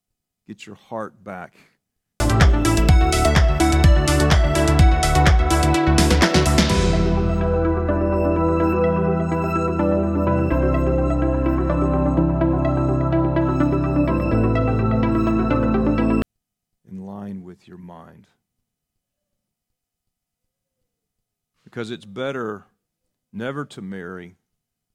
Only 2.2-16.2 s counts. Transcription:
Already playing: supersaw synth C3 A3 C4, synth texture E6
2.30 analog synth bass A1, synth pluck G4, closed hi-hat
2.41 synth pluck G4, kick, clap, closed hi-hat
2.53 analog synth bass A1, synth pluck D4
2.65 analog synth bass A1, synth pluck E4, open hi-hat
2.77 analog synth bass A1, synth pluck E4, closed hi-hat
2.89 supersaw synth D3 D4 F#4 A4, synth pluck E4, digital synth lead F#5, kick, closed hi-hat
3.01 analog synth bass D2, synth pluck F#4
3.12 analog synth bass D1, synth pluck E5, open hi-hat
3.25 analog synth bass D2, synth pluck F#4, digital synth lead E5, closed hi-hat
3.36 synth pluck F#4, kick, clap, closed hi-hat
3.48 analog synth bass D2, synth pluck E5
3.60 analog synth bass D2, synth pluck E4, digital synth lead F#5, open hi-hat
3.72 analog synth bass D2, synth pluck E4, closed hi-hat
3.84 synth pluck E4, digital synth lead D5, kick, closed hi-hat
3.96 analog synth bass D2, synth pluck F#4
4.08 analog synth bass D2, synth pluck D4, open hi-hat
4.20 analog synth bass D2, synth pluck F#4, closed hi-hat
4.31 synth pluck F#4, digital synth lead E5, kick, clap, closed hi-hat
4.44 analog synth bass D2, synth pluck D4
4.55 analog synth bass D2, synth pluck E4, open hi-hat
4.68 analog synth bass D2, synth pluck E4, closed hi-hat
4.79 synth pluck E4, supersaw synth B4, digital synth lead F#5, kick, closed hi-hat
4.91 analog synth bass D2, synth pluck F#4
5.03 analog synth bass D1, synth pluck E5, clap, open hi-hat
5.15 analog synth bass D2, synth pluck F#4, closed hi-hat
5.26 synth pluck F#4, kick, clap, closed hi-hat
5.39 analog synth bass D2, synth pluck E5
5.50 analog synth bass D2, synth pluck E4, open hi-hat
5.63 analog synth bass D2, synth pluck E4, closed hi-hat
5.74 synth pluck E4, closed hi-hat
5.87 analog synth bass D2, synth pluck F#4
5.98 analog synth bass D2, synth pluck E4, snare, open hi-hat
6.10 analog synth bass D2, synth pluck B4, snare, closed hi-hat
6.22 synth pluck E4, snare, clap, closed hi-hat
6.34 analog synth bass D2, synth pluck F#4, snare
6.46 analog synth bass D2, synth pluck E5, open hi-hat
6.58 analog synth bass D2, synth pluck E5, snare, closed hi-hat
6.69 supersaw synth E3 E4 G4 B4, analog polysynth G3 E4 B4, synth pluck E4, synth texture E6, crash, impact
6.82 synth pluck F#4
6.93 synth pluck E5
7.06 synth pluck G4
7.17 synth pluck G4
7.29 synth pluck E5
7.41 synth pluck E4
7.53 synth pluck E4
7.65 synth pluck E4
7.77 synth pluck F#4
7.88 analog polysynth G3 E4 D5, synth pluck D4
8.01 synth pluck G4
8.12 synth pluck G4
8.25 synth pluck D4
8.36 analog polysynth G3 E4 B4, synth pluck E4
8.49 synth pluck E4
8.60 analog polysynth G3 E4 B4, synth pluck E4
8.72 synth pluck F#4
8.84 synth pluck E5
8.96 synth pluck G4
9.08 synth pluck G4
9.20 synth pluck E5
9.32 synth pluck E4
9.44 synth pluck E4
9.55 synth pluck E4
9.68 synth pluck F#4
9.79 analog polysynth G3 E4 D5, synth pluck D4
9.92 synth pluck G4
10.03 synth pluck G4
10.15 synth pluck D4
10.27 analog polysynth C3 G3 E4 B4, synth pluck E4
10.39 synth pluck E4
10.50 analog synth bass C2, supersaw synth C3 C4 D4 E4, analog polysynth E3 D4 C5, synth pluck E4
10.63 synth pluck F#4
10.74 synth pluck E5
10.86 synth pluck G4
10.98 synth pluck G4
11.10 synth pluck E5
11.22 synth pluck E4
11.34 synth pluck E4
11.46 synth pluck E4
11.58 synth pluck F#4
11.69 analog polysynth E3 D4 D5, synth pluck D4
11.82 synth pluck G4
11.93 synth pluck G4
12.06 synth pluck D4
12.17 analog polysynth E3 D4 C5, synth pluck E4
12.29 synth pluck E4
12.41 analog polysynth E3 D4 C5, synth pluck E4
12.53 synth pluck F#4
12.65 synth pluck E5
12.77 synth pluck G4
12.89 synth pluck G4
13.01 synth pluck E5
13.12 synth pluck E4
13.25 synth pluck E4
13.36 synth pluck E4
13.48 synth pluck F#4
13.60 analog polysynth E3 D4 D5, synth pluck D4
13.72 synth pluck G4
13.84 synth pluck G4
13.96 synth pluck D4
14.08 analog polysynth A2 E3 D4 C5, synth pluck E4
14.20 synth pluck E4
14.31 analog synth bass A1, analog polysynth A2 A3 C4 B4, supersaw synth A3, synth pluck E4
14.44 synth pluck F#4
14.55 synth pluck E5
14.67 synth pluck G4
14.79 synth pluck G4
14.91 synth pluck E5
15.03 synth pluck E4
15.15 synth pluck E4
15.27 synth pluck E4
15.39 synth pluck F#4
15.50 analog polysynth A2 A3 C4 C5, synth pluck D4
15.63 synth pluck B4
15.74 synth pluck G4
15.86 synth pluck D4
15.98 analog polysynth A2 A3 C4 B4, synth pluck E4
16.10 synth pluck E4

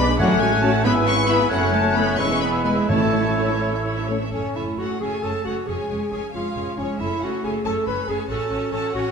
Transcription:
Already playing: double bass section B1, bassoon G#3, clarinet D4, oboe B4, violin section B5, flute section D6
0.08 viola section B3, violin section G#4 B4
0.19 double bass section A1, timpani A2, cello section F#3, bassoon A3, viola section A3 F#4, clarinet C#4, violin section F#4 C#5 F#5, oboe C#5, flute section F#6
0.30 viola section C#4 A4, violin section A4 F#5
0.40 cello section G#3, viola section A3 F#4, violin section F#4 C#5 G#5
0.51 viola section C#4 A4, violin section A4 F#5
0.61 viola section A3 F#4, cello section A3, french horn section C#4 F#4, violin section F#4 C#5 A5
0.73 viola section C#4 A4, violin section A4 F#5
0.84 double bass section G#1, viola section G#3 E4, bassoon B3, cello section B3, clarinet E4, violin section G#4 E5 B5, oboe B4, flute section E6
0.95 viola section B3 G#4, violin section E4 G#5
1.05 viola section G#3 E4, cello section C#4, violin section G#4 E5 C#6
1.16 viola section B3 G#4, violin section E4 G#5
1.27 viola section G#3 E4, french horn section B3 E4, cello section B3, violin section G#4 E5 B5
1.39 viola section B3 G#4, violin section E4 G#5
1.50 double bass section F#1, viola section F#3 C#4, cello section F#3, bassoon A3, clarinet C#4, violin section A4 F#5, oboe C#5, flute section F#6
1.61 viola section A3, violin section F#4 C#5
1.72 viola section F#3 C#4, cello section A3, violin section A4 A5
1.84 viola section A3, violin section F#4 C#5
1.95 viola section F#3 C#4, french horn section A3 C#4, cello section B3, violin section A4 B5
2.07 viola section A3, violin section F#4 C#5
2.17 double bass section E1, bassoon G#3, viola section G#3 E4, cello section C#4, clarinet E4, oboe B4, violin section B4 C#6, flute section E6
2.29 viola section E3 B3, violin section G#4 E5
2.40 viola section G#3 E4, cello section B3, violin section B4 B5
2.52 viola section E3 B3, violin section G#4 E5
2.65 french horn section G#3 B3, viola section G#3 E4, cello section G#3, violin section B4 G#5
2.76 viola section E3 B3, violin section G#4 E5
2.88 double bass section A1, timpani A2, viola section A3 E4, bassoon A3, cello section A3, clarinet E4, violin section C#5 A5, oboe C#5, flute section E6
3.01 viola section E3 C#4, violin section A4 E5
3.13 viola section A3 E4, violin section C#5
3.25 viola section E3 C#4, violin section A4 E5
3.37 french horn section A3 C#4, viola section A3 E4, violin section C#5
3.49 viola section E3 C#4, violin section A4 E5
3.61 viola section A3 E4, violin section C#5
3.73 viola section E3 C#4, violin section A4 E5
3.84 viola section A3 E4, violin section C#5
3.97 viola section E3 C#4, violin section A4 E5
4.08 french horn section A3 C#4, viola section A3 E4, violin section C#5
4.20 viola section E3 C#4, violin section A4 E5
4.31 double bass section F#1, cello section A3, clarinet C#4, viola section C#4 A4, violin section C#5
4.55 double bass section F#1, viola section C#4 A4, clarinet E4, violin section C#5 E5
4.78 double bass section F#1, viola section C#4 A4, clarinet F#4, violin section C#5 F#5
5.00 double bass section F#1, viola section C#4 A4, clarinet G#4, violin section C#5 G#5
5.22 double bass section F#1, viola section C#4 A4, clarinet A4, violin section C#5 A5
5.45 double bass section F#1, viola section C#4 A4, clarinet F#4, violin section C#5 F#5
5.67 double bass section F1, cello section G#3, viola section C#4 G#4, clarinet G#4, violin section C#5 G#5
5.89 double bass section F1, viola section C#4 G#4, violin section C#5
6.11 double bass section F1, viola section C#4 G#4, clarinet G#4, violin section C#5 G#5
6.32 double bass section F1, cello section G#3, viola section C#4 G#4, clarinet F4, violin section C#5 F5
6.54 double bass section F1, viola section C#4 G#4, violin section C#5
6.77 double bass section F1, viola section C#4 G#4, clarinet C#4, violin section C#5
6.99 double bass section F#1, cello section A3, viola section C#4 A4, clarinet E4, violin section C#5 E5
7.21 double bass section F#1, viola section C#4 A4, clarinet F#4, violin section C#5 F#5
7.43 double bass section F#1, viola section C#4 A4, clarinet G#4, violin section C#5 G#5
7.64 double bass section F#1, viola section C#4 A4, clarinet A4, violin section C#5 A5
7.86 double bass section F#1, viola section C#4 A4, clarinet B4, violin section C#5 B5
8.07 double bass section F#1, viola section C#4 A4, clarinet G#4, violin section C#5 G#5
8.29 double bass section A1, viola section C#4 F#4, cello section C#4, clarinet A4, violin section C#5 A5
8.51 double bass section A1, viola section C#4 F#4, violin section C#5
8.71 double bass section A1, viola section C#4 F#4, clarinet A4, violin section C#5 A5
8.93 double bass section A1, viola section C#4 F#4, clarinet F#4, violin section C#5 F#5

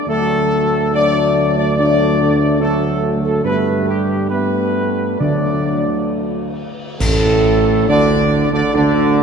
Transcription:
0.06 tuba D2, trombone section F#3 A3, french horn section A3, trumpet section A4
0.93 trombone section F#3 A3, french horn section D4, trumpet section D5
1.57 french horn section D4, trumpet section D5
1.77 trombone section F#3 A3, french horn section D4, trumpet section D5
2.60 trombone section F#3 A3, french horn section A3, trumpet section A4
3.24 french horn section A3, trumpet section A4
3.44 tuba G2, trombone section G3 A3, french horn section B3, trumpet section B4
3.87 french horn section G3, trumpet section G4
4.30 trombone section G3 A3, french horn section B3, trumpet section B4
5.19 tuba D2, timpani D3, trombone section F#3 A3, french horn section D4, trumpet section D5
7.00 tuba A1, trombone section A2, french horn section A3, trumpet section A4, concert bass drum, crash
7.87 tuba D2, trombone section D3, french horn section D4, trumpet section D5
8.52 tuba D2, trombone section D3, french horn section D4, trumpet section D5
8.73 tuba D2, trombone section D3, french horn section D4, trumpet section D5

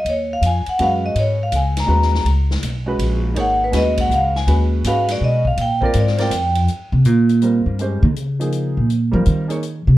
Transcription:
0.05 upright bass D#2, ride
0.09 vibraphone C#5
0.33 vibraphone F5
0.41 upright bass F2, hi-hat pedal, ride
0.46 vibraphone G#5
0.66 vibraphone F#5, muted upright bass stroke, ride
0.79 upright bass F#2, upright piano G#3 C#4 F#4 B4, vibraphone F5, ride
1.06 vibraphone D#5
1.15 upright bass G#2, vibraphone C#5, ride
1.43 vibraphone F5
1.52 upright bass C#2, vibraphone G#5, hi-hat pedal, ride
1.77 vibraphone A#5, snare, ride
1.86 upright bass D#2, upright piano G#3 C#4 F#4 B4
2.02 snare
2.14 snare
2.25 upright bass C#2, ride
2.51 snare
2.62 upright bass B1, hi-hat pedal, ride
2.86 upright piano G#3 C#4 F#4 B4
2.99 upright bass A#1, ride
3.34 upright bass G#1, upright piano A#3 D#4 G#4 C#5, ride
3.40 vibraphone F#5
3.64 vibraphone B4
3.71 upright bass D#2, upright piano G#3 C#4 F#4 B4, snare, hi-hat pedal, ride
3.77 vibraphone D#5
3.98 vibraphone F#5, kick, ride
4.09 upright bass C#2, hi-hat pedal
4.14 vibraphone F5
4.35 vibraphone G#5, snare
4.47 upright bass D#2, upright piano G#3 C#4 F#4 B4, ride
4.84 upright bass G#2, upright piano G#3 C#4 F#4 B4, vibraphone F5, hi-hat pedal, ride
5.08 vibraphone D5, snare, ride
5.21 upright bass B2, vibraphone D#5
5.45 vibraphone F5, kick
5.57 upright bass A#2, ride
5.61 vibraphone G5
5.81 upright piano C4 F4 A#4 D5, kick
5.86 vibraphone A#4
5.94 upright bass G#2, hi-hat pedal, ride
6.00 vibraphone D5
6.07 snare
6.17 upright piano C4 F4 A#4 D5, snare, ride
6.22 vibraphone G5
6.31 upright bass F2, hi-hat pedal, ride
6.55 ride
6.68 closed hi-hat
6.92 upright bass C3
7.05 upright bass A#2, closed hi-hat
7.29 closed hi-hat
7.42 upright piano G3 C4 F4 A#4, closed hi-hat
7.66 upright bass G2
7.79 upright piano G#3 C#4 G4 C5, closed hi-hat
8.03 upright bass D#3
8.16 upright bass C#3, closed hi-hat
8.39 upright piano F3 A#3 D#4 G#4, closed hi-hat
8.52 closed hi-hat
8.77 upright bass A#2
8.90 closed hi-hat
9.12 upright bass F3, upright piano G3 C4 F4 A#4
9.26 upright bass D#3, closed hi-hat
9.48 upright piano A#3 D#4 G#4 C#5, closed hi-hat
9.63 closed hi-hat
9.87 upright bass C3

